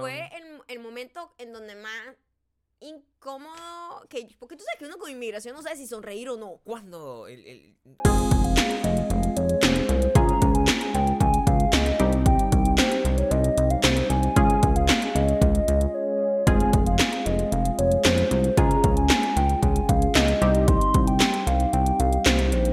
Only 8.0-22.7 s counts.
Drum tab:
CC |x---------------|----------------|----------------|----------------|
HH |xxxxxxxxxxxxxxxx|xxxxxxxxxxxxxxxx|xxxxxxxxxxxxxxxx|xxxxxxxxxxxx----|
CP |----x-------x---|----x-------x---|----x-------x---|----x-----------|
SD |----o-------o---|----o-------o---|----o-------o---|----o-----------|
BD |o-o-------------|o-o-----o-o-----|o-o-------------|o-o-----o-------|

CC |----------------|----------------|----------------|
HH |xxxxxxxxxxxxxxxx|xxxxxxxxxxxxxxxx|xxxxxxxxxxxxxxxx|
CP |----x-------x---|----x-------x---|----x-------x---|
SD |----o-------o---|----o-------o---|----o-------o---|
BD |o-o-------------|o-o-----o-o-----|o-o-------------|